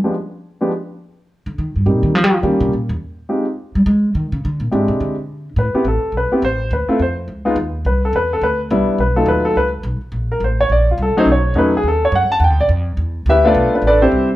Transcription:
0.04 grand piano F3 G#3 B3 D4 G4
0.61 grand piano F3 G#3 B3 D4 G4
1.46 upright bass D3
1.58 upright bass D#3
1.76 upright bass G2
1.86 upright bass A#2, grand piano G3 A#3 C4 D#4 G4
2.03 upright bass D#3
2.15 upright bass F3
2.24 upright bass G3
2.34 upright bass F3
2.43 upright bass D#3, grand piano G3 A#3 C#4 F4 G4
2.60 upright bass C3
2.73 upright bass A#2
2.89 upright bass E2
3.29 grand piano G#3 C4 D#4 F4 G4
3.75 upright bass G3
3.86 upright bass G#3
4.15 upright bass D#3
4.32 upright bass C#3
4.45 upright bass D3
4.60 upright bass A#2
4.71 upright bass G#2, grand piano G#3 C4 D4 E4 G4
4.88 upright bass C3
5.00 upright bass D3
5.56 upright bass A2, grand piano B4
5.74 grand piano B3 C4 E4 G4, muted upright bass stroke
5.84 upright bass A1, grand piano A4
6.03 muted upright bass stroke
6.12 upright bass B1
6.17 grand piano B4
6.32 grand piano B3 C4 E4 G4, muted upright bass stroke
6.42 upright bass A1, grand piano C5
6.71 upright bass D2, grand piano B4
6.88 grand piano A3 C4 E4 F4, muted upright bass stroke
6.99 upright bass F2, grand piano C5
7.28 upright bass C#2
7.45 grand piano G#3 B3 D#4 F4
7.56 upright bass D#2
7.85 upright bass C2, grand piano B4
8.05 grand piano A4
8.13 upright bass E2, grand piano B4
8.33 grand piano A4
8.41 upright bass D2, grand piano B4
8.70 upright bass C2, grand piano G3 B3 D4 E4
8.88 muted upright bass stroke
8.98 upright bass B1, grand piano B4
9.16 grand piano F#3 A3 D#4 F4 A4
9.26 upright bass D#2, grand piano B4
9.45 grand piano A4
9.56 upright bass C#2, grand piano B4
9.83 upright bass B1
10.01 muted upright bass stroke
10.12 upright bass A#1
10.32 grand piano A#4
10.40 upright bass A1, grand piano C5
10.61 grand piano C#5
10.69 upright bass A#1, grand piano D5
10.91 grand piano F4
10.98 upright bass C2
11.02 grand piano A4
11.16 grand piano F#3 A3 C#4 D#4 C5, muted upright bass stroke
11.25 upright bass B1
11.32 grand piano C#5
11.54 upright bass E2, grand piano F#3 A3 C#4 D#4
11.58 grand piano B4
11.77 grand piano G#4
11.83 upright bass D#2
11.88 grand piano A4
12.05 grand piano C#5
12.12 upright bass F#2, grand piano F#5
12.30 grand piano A5, muted upright bass stroke
12.40 upright bass E2, grand piano F#5
12.44 grand piano G5
12.50 upright bass D2
12.60 upright bass B1, grand piano D5
12.69 upright bass F2
12.97 upright bass E2
13.26 upright bass D2, grand piano E4 G4 E5
13.30 grand piano B4
13.44 grand piano A3 B3 D4 F4 A4 B4 D5
13.54 upright bass B1
13.72 grand piano B3 D4 F4 B4, muted upright bass stroke
13.82 upright bass A1
13.87 grand piano D4 A4 B4 D5
14.02 grand piano C4 E4 G4 C5
14.12 upright bass C2

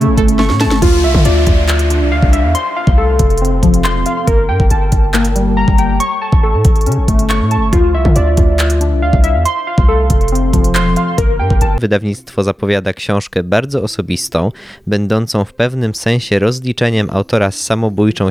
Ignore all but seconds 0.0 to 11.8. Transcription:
Already playing: analog synth pad C#3 A3 E4, synth pluck A3 C#4, synth keys C#4 A4 A5 C#6
0.01 closed hi-hat
0.07 808-style bass A1
0.17 808-style bass G1, synth keys A3, synth pluck A4, kick, closed hi-hat
0.28 closed hi-hat
0.39 synth pluck A3, synth keys C#6, snare
0.50 808-style bass A2, snare
0.60 synth keys A5, synth pluck A5, snare, closed hi-hat
0.66 808-style bass G1
0.71 snare
0.82 808-style bass D2, synth keys F4, kick, closed hi-hat, crash, downlifter
1.04 808-style bass C2, synth keys E5
1.14 808-style bass D3, kick
1.25 808-style bass D2, synth keys D5, closed hi-hat
1.47 808-style bass D2, kick, closed hi-hat
1.68 clap, closed hi-hat
1.79 closed hi-hat
1.90 synth keys D4, closed hi-hat
2.01 808-style bass C2
2.12 808-style bass D2, synth keys F5
2.22 808-style bass C2, kick
2.33 synth keys E5, closed hi-hat
2.44 808-style bass E2
2.55 synth keys C6, closed hi-hat
2.76 synth keys F5
2.87 808-style bass C2, kick
2.98 synth keys A4
3.19 808-style bass F1, kick, closed hi-hat
3.30 closed hi-hat
3.38 closed hi-hat
3.42 synth keys C4, closed hi-hat
3.63 808-style bass F1, synth keys F3, kick, closed hi-hat
3.74 closed hi-hat
3.84 808-style bass E1, synth keys C6, clap
4.06 synth keys F5, closed hi-hat
4.27 808-style bass G1, synth keys A#4, kick, closed hi-hat
4.49 808-style bass G2, synth keys G5
4.60 808-style bass G1, kick
4.70 808-style bass G1, synth keys A5, closed hi-hat
4.92 808-style bass G1, kick, closed hi-hat
5.14 synth keys A#3, clap, closed hi-hat
5.25 closed hi-hat
5.35 synth keys G3, closed hi-hat
5.57 synth keys A#5
5.68 808-style bass G1, kick
5.78 synth keys G5, closed hi-hat
6.00 synth keys C#6, closed hi-hat
6.22 synth keys A5
6.32 808-style bass A1, kick
6.43 synth keys A4
6.54 808-style bass A2
6.65 808-style bass A1, kick, closed hi-hat
6.76 closed hi-hat
6.81 closed hi-hat
6.86 808-style bass C#3, synth keys C#4, closed hi-hat
6.92 closed hi-hat
6.97 808-style bass A1
7.08 808-style bass G1, synth keys A3, kick, closed hi-hat
7.19 closed hi-hat
7.30 synth keys C#6, clap
7.40 808-style bass A2
7.51 synth keys A5, closed hi-hat
7.57 808-style bass G1
7.73 808-style bass D2, synth keys F4, kick, closed hi-hat
7.94 808-style bass C2, synth keys E5
8.05 808-style bass D3, kick
8.16 808-style bass D2, synth keys D5, closed hi-hat
8.37 808-style bass D2, kick, closed hi-hat
8.59 clap, closed hi-hat
8.70 closed hi-hat
8.81 synth keys D4, closed hi-hat
8.91 808-style bass C2
9.02 808-style bass D2, synth keys F5
9.13 808-style bass C2, kick
9.24 synth keys E5, closed hi-hat
9.35 808-style bass E2
9.45 synth keys C6, closed hi-hat
9.67 synth keys F5
9.78 808-style bass C2, kick
9.88 synth keys A4
10.10 808-style bass F1, kick, closed hi-hat
10.21 closed hi-hat
10.28 closed hi-hat
10.32 synth keys C4, closed hi-hat
10.53 808-style bass F1, synth keys F3, kick, closed hi-hat
10.64 closed hi-hat
10.75 808-style bass E1, synth keys C6, clap
10.96 synth keys F5, closed hi-hat
11.18 808-style bass G1, synth keys A#4, kick, closed hi-hat
11.39 808-style bass G2, synth keys G5
11.50 808-style bass G1, kick
11.61 808-style bass G1, synth keys A5, closed hi-hat

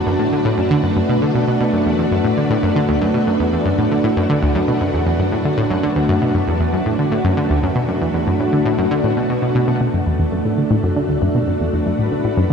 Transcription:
Already playing: string machine A3 D4 F#4 B4
0.07 synth arpeggio sound F#2
0.19 synth arpeggio sound A2
0.32 synth arpeggio sound D3
0.45 synth arpeggio sound A2
0.58 synth arpeggio sound F#2
0.71 synth arpeggio sound D3
0.84 synth arpeggio sound F#2
0.96 synth arpeggio sound F#2
1.09 synth arpeggio sound B2
1.22 synth arpeggio sound D3
1.35 synth arpeggio sound B2
1.48 synth arpeggio sound B2
1.60 synth arpeggio sound B2
1.73 synth arpeggio sound F#2
1.86 synth arpeggio sound E2
1.99 synth arpeggio sound E2
2.12 synth arpeggio sound F#2
2.25 synth arpeggio sound A2
2.37 synth arpeggio sound D3
2.50 synth arpeggio sound A2
2.63 synth arpeggio sound F#2
2.76 synth arpeggio sound D3
2.89 synth arpeggio sound D2
3.02 synth arpeggio sound F#2
3.14 synth arpeggio sound B2
3.27 synth arpeggio sound F#2
3.40 synth arpeggio sound E2
3.53 synth arpeggio sound E2
3.66 synth arpeggio sound F#2
3.78 synth arpeggio sound A2
3.91 synth arpeggio sound D3
4.04 synth arpeggio sound A2
4.17 synth arpeggio sound F#2
4.30 synth arpeggio sound D3
4.43 synth arpeggio sound D2
4.55 synth arpeggio sound F#2
4.68 synth arpeggio sound B2
4.81 synth arpeggio sound F#2
4.94 synth arpeggio sound E2
5.07 synth arpeggio sound E2
5.19 synth arpeggio sound F#2
5.32 synth arpeggio sound A2
5.45 synth arpeggio sound D3
5.58 synth arpeggio sound A2
5.71 synth arpeggio sound F#2
5.83 synth arpeggio sound D3
5.96 synth arpeggio sound D2
6.09 synth arpeggio sound F#2
6.22 synth arpeggio sound B2
6.35 synth arpeggio sound F#2
6.48 synth arpeggio sound E2
6.60 synth arpeggio sound E2
6.73 synth arpeggio sound F#2
6.86 synth arpeggio sound A2
6.99 synth arpeggio sound D3
7.12 synth arpeggio sound A2
7.24 synth arpeggio sound F#2
7.37 synth arpeggio sound D3
7.50 synth arpeggio sound D2
7.63 synth arpeggio sound F#2
7.76 synth arpeggio sound B2
7.88 synth arpeggio sound F#2
8.01 synth arpeggio sound E2
8.14 synth arpeggio sound E2
8.27 synth arpeggio sound F#2
8.40 synth arpeggio sound A2
8.53 synth arpeggio sound D3
8.66 synth arpeggio sound A2
8.78 synth arpeggio sound F#2
8.91 synth arpeggio sound D3
9.04 synth arpeggio sound A2
9.17 synth arpeggio sound B2
9.30 synth arpeggio sound B2
9.42 synth arpeggio sound B2
9.55 synth arpeggio sound B2
9.68 synth arpeggio sound B2
9.81 synth arpeggio sound B2, string machine A3
9.94 synth arpeggio sound F#2
10.06 synth arpeggio sound E2
10.19 synth arpeggio sound E2, string machine D4
10.32 synth arpeggio sound F#2
10.45 synth arpeggio sound A2
10.58 synth arpeggio sound D3
10.63 string machine F#4
10.71 synth arpeggio sound A2
10.83 synth arpeggio sound F#2
10.96 synth arpeggio sound D3
11.09 synth arpeggio sound D2
11.22 synth arpeggio sound F#2
11.35 synth arpeggio sound B2
11.48 synth arpeggio sound F#2
11.60 synth arpeggio sound E2
11.70 synth arpeggio sound E2, string machine B4
11.86 synth arpeggio sound F#2
11.99 synth arpeggio sound A2
12.12 synth arpeggio sound D3
12.24 synth arpeggio sound A2
12.37 synth arpeggio sound F#2

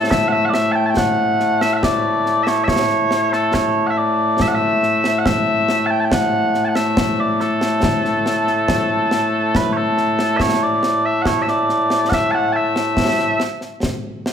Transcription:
Already playing: bagpipes A2 A3 A4
0.11 bagpipes E5, concert bass drum, snare
0.28 bagpipes F#5
0.32 bagpipes E5
0.45 bagpipes F#5
0.49 bagpipes D5
0.54 bagpipes E5, snare
0.72 bagpipes G5 A5
0.86 bagpipes A5
0.90 bagpipes G5
0.97 bagpipes F#5, concert bass drum, snare
1.40 snare
1.61 bagpipes E5, snare
1.73 bagpipes E5 F#5
1.83 bagpipes D5, concert bass drum, snare
2.26 snare
2.43 bagpipes E5, snare
2.47 bagpipes C#5
2.64 bagpipes E5
2.68 bagpipes C#5, concert bass drum, snare
2.89 snare
3.11 snare
3.33 bagpipes A4, snare
3.54 bagpipes C#5, concert bass drum, snare
3.87 bagpipes E5 F#5
3.97 bagpipes D5
4.40 bagpipes E5, concert bass drum, snare
4.48 bagpipes F#5
4.55 bagpipes E5
4.83 snare
5.04 snare
5.19 bagpipes F#5
5.26 bagpipes E5, concert bass drum, snare
5.69 snare
5.86 bagpipes A5
5.91 bagpipes G5
6.00 bagpipes A5
6.05 bagpipes G5
6.12 bagpipes F#5, concert bass drum, snare
6.54 snare
6.65 bagpipes F#5 A5
6.75 bagpipes E5, snare
6.97 concert bass drum, snare
7.20 bagpipes D5
7.40 bagpipes A4, snare
7.61 snare
7.83 concert bass drum, snare
8.05 snare
8.26 snare
8.47 snare
8.68 concert bass drum, snare
9.11 snare
9.55 bagpipes B4, concert bass drum, snare
9.73 bagpipes A4 C#5
9.97 snare
10.19 snare
10.37 bagpipes E5, concert bass drum, snare
10.41 bagpipes C#5
10.63 bagpipes D5
10.83 snare
11.05 bagpipes E5
11.22 bagpipes F#5, concert bass drum, snare
11.27 bagpipes C#5
11.42 bagpipes E5
11.48 bagpipes D5, snare
11.69 snare
11.90 snare
12.09 bagpipes F#5, concert bass drum, snare
12.14 bagpipes E5
12.31 bagpipes F#5 A5
12.52 bagpipes E5 A5
12.76 snare
12.97 concert bass drum, snare
13.19 snare
13.40 snare
13.61 snare
13.83 concert bass drum, snare
14.26 snare

